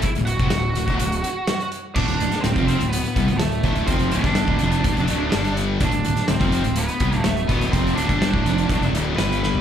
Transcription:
<<
  \new Staff \with { instrumentName = "Lead electric guitar" } { \time 4/4 \key g \major \tempo 4 = 125 <e' e''>8 <fis' fis''>2. r8 | <d' d''>4 <c' c''>8 <c' c''>8 <b b'>4 <a a'>4 | <c' c''>8 <d' d''>2. r8 | <d' d''>4 <c' c''>4 <b b'>4 <a a'>8 <b b'>8 |
<c' c''>8 <d' d''>2 r8 b'4 | }
  \new Staff \with { instrumentName = "Distorted electric guitar" } { \clef bass \time 4/4 \key g \major r16 <d, a,>8 <f, c>16 <d, a,>8 <d, a,>16 <d, a,>16 <d, a,>8 r4. | <d, a,>16 <d, a,>16 <d, a,>16 r16 <d, a,>16 <f, c f>8 <d, a,>8 r16 <c g>16 <d, a,>16 <d, a,>8 <d, a, d>8 | <f, c f>8 <d, a,>16 <g, d g>8 <d, a,>16 <f, c f>8 <d, a,>16 <f, c>16 <d, a, d>8 <g, d g>4 | <d, a,>16 <d, a,>16 <d, a,>16 r16 <d, a,>16 <f, c f>8 <d, a,>8 r16 <c g>16 <d, a,>16 <d, a,>8 <d, a, d>8 |
<f, c f>8 <d, a,>16 <g, d g>8 <d, a,>16 <f, c f>8 <d, a,>16 <f, c>16 <d, a, d>8 <g, d g>4 | }
  \new Staff \with { instrumentName = "Overdriven electric guitar" } { \clef bass \time 4/4 \key g \major r16 <d, a,>8 <f, c>16 <d, a,>8 <d, a,>16 <d, a,>16 <d, a,>8 r4. | <d, a,>16 <d, a,>16 <d, a,>16 r16 <d, a,>16 <f, c f>8 <d, a,>8 r16 <c g>16 <d, a,>16 <d, a,>8 <d, a, d>8 | <f, c f>8 <d, a,>16 <g, d g>8 <d, a,>16 <f, c f>8 <d, a,>16 <f, c>16 <d, a, d>8 <g, d g>4 | <d, a,>16 <d, a,>16 <d, a,>16 r16 <d, a,>16 <f, c f>8 <d, a,>8 r16 <c g>16 <d, a,>16 <d, a,>8 <d, a, d>8 |
<f, c f>8 <d, a,>16 <g, d g>8 <d, a,>16 <f, c f>8 <d, a,>16 <f, c>16 <d, a, d>8 <g, d g>4 | }
  \new Staff \with { instrumentName = "Overdriven electric guitar" } { \clef bass \time 4/4 \key g \major r1 | <d, a,>16 <d, a,>16 <d, a,>16 r16 <d, a,>16 <f, c f>8 <d, a,>8 r16 <c g>16 <d, a,>16 <d, a,>8 <d, a, d>8 | <f, c f>8 <d, a,>16 <g, d g>8 <d, a,>16 <f, c f>8 <d, a,>16 <f, c>16 <d, a, d>8 <g, d g>4 | <d, a,>16 <d, a,>16 <d, a,>16 r16 <d, a,>16 <f, c f>8 <d, a,>8 r16 <c g>16 <d, a,>16 <d, a,>8 <d, a, d>8 |
<f, c f>8 <d, a,>16 <g, d g>8 <d, a,>16 <f, c f>8 <d, a,>16 <f, c>16 <d, a, d>8 <g, d g>4 | }
  \new Staff \with { instrumentName = "Fingered electric bass" } { \clef bass \time 4/4 \key g \major r16 d,,8 f,,16 d,,8 d,,16 d,,16 d,,8 r4. | d,,16 d,,16 d,,16 r16 d,,16 f,,8 d,,8 r16 c,16 d,,16 d,,8 d,,8 | f,,8 d,,16 g,,8 d,,16 f,,8 d,,16 f,,16 d,,8 g,,4 | d,,16 d,,16 d,,16 r16 d,,16 f,,8 d,,8 r16 c,16 d,,16 d,,8 d,,8 |
f,,8 d,,16 g,,8 d,,16 f,,8 d,,16 f,,16 d,,8 g,,4 | }
  \new DrumStaff \with { instrumentName = "Drums" } \drummode { \time 4/4 <hh bd>16 hh16 hh16 <hh bd>16 <hh sn>8 hh16 <hh bd>16 hh16 hh16 hh8 <hh sn>16 hh16 hh8 | <cymc bd>16 hh16 hh16 <hh sn>16 <hh sn>16 <hh bd>16 hh16 hh16 hh16 hh16 <hh bd>16 hh16 <hh sn>16 hh16 <hh bd>16 hh16 | <hh bd>16 hh16 hh16 <hh bd sn>16 <hh sn>16 bd16 hh16 hh16 <hh bd>16 hh16 hh8 <hh sn>16 hh16 hh8 | <hh bd>16 hh16 hh16 <hh sn>16 <hh sn>16 <hh bd>16 hh16 hh16 hh16 hh16 <hh bd>16 hh16 <hh sn>16 hh16 <hh bd>16 hh16 |
<hh bd>16 hh16 hh16 <hh bd>16 <hh sn>16 bd16 hh16 hh16 <hh bd>16 hh16 hh8 <hh sn>16 hh16 sn16 tomfh16 | }
>>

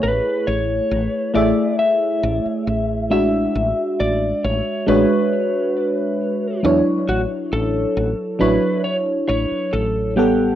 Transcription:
<<
  \new Staff \with { instrumentName = "Lead electric guitar" } { \time 4/4 \key e \mixolydian \tempo 4 = 68 b'8 cis''4 d''8 e''4. e''8~ | e''8 d''8 cis''8 b'2 r8 | fis'8 a'4 b'8 cis''8 cis''8 a'8 g'8 | }
  \new Staff \with { instrumentName = "FM electric piano" } { \time 4/4 \key e \mixolydian <a e' gis' cis''>4. <a e' gis' e''>2 <gis d' fis' e''>8~ | <gis d' fis' e''>4. <gis d' fis' cis''>2 <fis d' e' cis''>8~ | <fis d' e' cis''>4. <fis d' e' cis''>2 <g b a' fis''>8 | }
  \new Staff \with { instrumentName = "Fretless electric bass" } { \clef bass \time 4/4 \key e \mixolydian a,,8 a,,8 a,,8 a,,8 r8 a,,8 a,,4 | a,,8 a,,8 a,,8 a,,8 r4. e,8 | a,,8 a,,8 a,,8 a,,8 r8 a,,8 a,,4 | }
>>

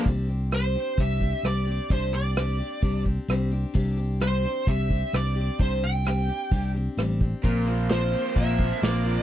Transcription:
<<
  \new Staff \with { instrumentName = "Lead electric guitar" } { \time 4/4 \key c \mixolydian \tempo 4 = 130 r4 c''4 e''4 d''4 | c''8 d''2 r4. | r4 c''4 e''4 d''4 | c''8 g''2 r4. |
r4 c''4 e''4 d''4 | }
  \new Staff \with { instrumentName = "Tonewheel organ" } { \time 4/4 \key c \mixolydian r1 | r1 | r1 | r1 |
<f' bes' c'' c'''>1 | }
  \new Staff \with { instrumentName = "Steel-string acoustic guitar" } { \time 4/4 \key c \mixolydian <c g c' d' g'>8 <c' d' g'>8 <g c' d' g'>8 <c' d' g'>8 <c g c' d' g'>8 <c' d' g'>8 <g c' d' g'>8 <c' d' g'>8 | <c g c' d' g'>8 <c' d' g'>8 <g c' d' g'>8 <c' d' g'>8 <c g c' d' g'>8 <c' d' g'>8 <g c' d' g'>8 <c' d' g'>8 | <c g c' d' g'>8 <c' d' g'>8 <g c' d' g'>8 <c' d' g'>8 <c g c' d' g'>8 <c' d' g'>8 <g c' d' g'>8 <c' d' g'>8 | <c g c' d' g'>8 <c' d' g'>8 <g c' d' g'>8 <c' d' g'>8 <c g c' d' g'>8 <c' d' g'>8 <g c' d' g'>8 <c' d' g'>8 |
<bes c' f' bes'>8 <f' bes'>8 <bes c' f' bes'>8 <c' f' bes'>8 <bes c' f' bes'>8 <c' f' bes'>8 <bes c' f' bes'>8 <c' f' bes'>8 | }
  \new Staff \with { instrumentName = "Overdriven electric guitar" } { \clef bass \time 4/4 \key c \mixolydian r1 | r1 | r1 | r1 |
bes,8 f8 f8 c'8 bes8 f8 bes8 f8 | }
  \new Staff \with { instrumentName = "Fingered electric bass" } { \clef bass \time 4/4 \key c \mixolydian c,2 c,4 c,4 | c,2 c,4 c,4 | c,2 c,4 c,4 | c,2 c,4 a,,4 |
bes,,2 bes,,4 bes,,4 | }
  \new DrumStaff \with { instrumentName = "Drums" } \drummode { \time 4/4 <hho bd>4 <hho ss>4 <hho bd>8 bd8 <hho ss>4 | <hho bd>4 <hho ss>4 <hho bd>8 bd8 <hho ss>4 | <hho bd>4 <hho ss>4 <hho bd>8 bd8 <hho ss>4 | <hho bd>4 <hho ss>4 <hho bd>4 <hho ss>8 bd8 |
<hho bd>4 <hho sn>4 <hho bd>8 bd8 <hho sn>4 | }
>>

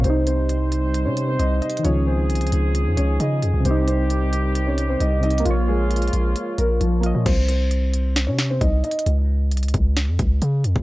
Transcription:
<<
  \new Staff \with { instrumentName = "Grand piano" } { \time 4/4 \key c \phrygian \tempo 4 = 133 <c' c''>8 <c' c''>4.~ <c' c''>16 <des' des''>8 <c' c''>16 <ees' ees''>8 <ees' ees''>8 | <des' des''>8 <c' c''>2 <des' des''>8 <ees' ees''>8 r8 | <c' c''>8 <c' c''>4.~ <c' c''>16 <des' des''>8 <c' c''>16 <ees' ees''>8 <ees' ees''>8 | <bes bes'>8 <aes aes'>2 <bes bes'>8 <f f'>4 |
<c' c''>8 <c' c''>4.~ <c' c''>16 <des' des''>8 <c' c''>16 <ees' ees''>8 <ees' ees''>8 | r1 | }
  \new Staff \with { instrumentName = "Brass ensemble" } { \time 4/4 \key c \phrygian <g c' ees' c''>1 | <des f ees' aes'>1 | <ees g c' g'>1 | <des f bes f'>1 |
r1 | r1 | }
  \new Staff \with { instrumentName = "Synth keys" } { \clef bass \time 4/4 \key c \phrygian <c g ees'>1 | <des ees f>1 | <c g ees'>2.~ <c g ees'>8 <c g ees'>8 | <bes f' des''>2.~ <bes f' des''>8 <bes f' ees''>8 |
r1 | r1 | }
  \new Staff \with { instrumentName = "808-style bass" } { \clef bass \time 4/4 \key c \phrygian c,2~ c,16 c8. c,8 r8 | des,4 c,16 des,16 des,8. f,16 des,8 des8 f,16 des,16 | c,2. c,4 | bes,,4. bes,,8 r8 bes,,8 bes,,8. bes,16 |
c,2~ c,16 c8. c,8 r8 | des,4 c,16 des,16 des,8. f,16 des,8 des8 f,16 des,16 | }
  \new DrumStaff \with { instrumentName = "Drums" } \drummode { \time 4/4 hh8 hh8 hh8 hh8 hh8 hh8 \tuplet 3/2 { hh16 r16 r16 hh16 hh16 hh16 } | hh4 hh32 hh32 hh32 hh32 hh8 hh8 hh8 hh8 hh8 | hh8 hh8 hh8 hh8 hh8 hh8 \tuplet 3/2 { hh16 r16 r16 hh16 hh16 hh16 } | hh4 hh32 hh32 hh32 hh32 hh8 hh8 hh8 hh8 hh8 |
<cymc hh bd>8 hh8 hh8 hh8 <hh sn>8 <hh sn>8 \tuplet 3/2 { <hh bd>16 r16 r16 hh16 hh16 hh16 } | hh4 hh32 hh32 hh32 hh32 <hh bd>8 <hh sn>8 <hh bd>8 hh8 hh16 bd16 | }
>>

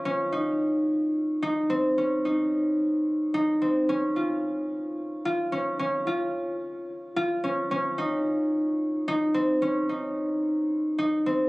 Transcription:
\new Staff \with { instrumentName = "Harp" } { \time 7/8 \key des \major \tempo 4 = 110 des'8 ees'4 r4 ees'8 c'8 | des'8 ees'4 r4 ees'8 c'8 | des'8 f'4 r4 f'8 des'8 | des'8 f'4 r4 f'8 des'8 |
des'8 ees'4 r4 ees'8 c'8 | des'8 ees'4 r4 ees'8 c'8 | }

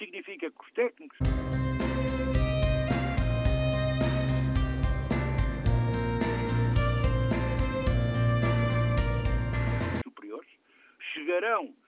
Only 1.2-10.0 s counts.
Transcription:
<<
  \new Staff \with { instrumentName = "Violin" } { \time 4/4 \key c \minor \tempo 4 = 109 c''2 ees''4 f''8 ees''8~ | ees''2~ ees''8 r4. | bes'2 d''8 c''4 c''8 | d''2.~ d''8 r8 | }
  \new Staff \with { instrumentName = "Clean electric guitar" } { \time 4/4 \key c \minor c8 c'4 c'8 g'8 c'4 c'8 | c8 c'4 c'8 g'8 c'8 d'8 c'8 | bes,8 c'8 d'8 c'8 bes'8 c'8 d'8 c'8 | bes,8 c'8 d'8 c'8 bes'8 c'8 d'8 c'8 | }
  \new Staff \with { instrumentName = "Fingered electric bass" } { \clef bass \time 4/4 \key c \minor c,8 c,8 c,8 c,8 c,8 c,8 c,8 bes,,8 | c,8 c,8 c,8 c,8 c,8 c,8 c,8 aes,,8 | bes,,8 bes,,8 bes,,8 bes,,8 bes,,8 bes,,8 bes,,8 r8 | bes,,8 bes,,8 bes,,8 bes,,8 r8 bes,,8 bes,,8 f,,8 | }
  \new DrumStaff \with { instrumentName = "Drums" } \drummode { \time 4/4 <hh bd>8 hh8 <hh sn>8 hh8 <hh bd>8 <hh bd>8 <hh sn>8 <hh bd>8 | <hh bd>8 hh8 <hh sn>8 hh8 <hh bd>8 <hh bd>8 <hh sn>8 <hh bd>8 | <hh bd>8 hh8 <hh sn>8 hh8 <hh bd>8 <hh bd>8 <hh sn>8 <hh bd>8 | <hh bd>8 hh8 <hh sn>8 hh8 <hh bd>8 <hh bd>8 sn16 sn16 sn16 sn16 | }
>>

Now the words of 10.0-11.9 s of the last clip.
superiores chegarão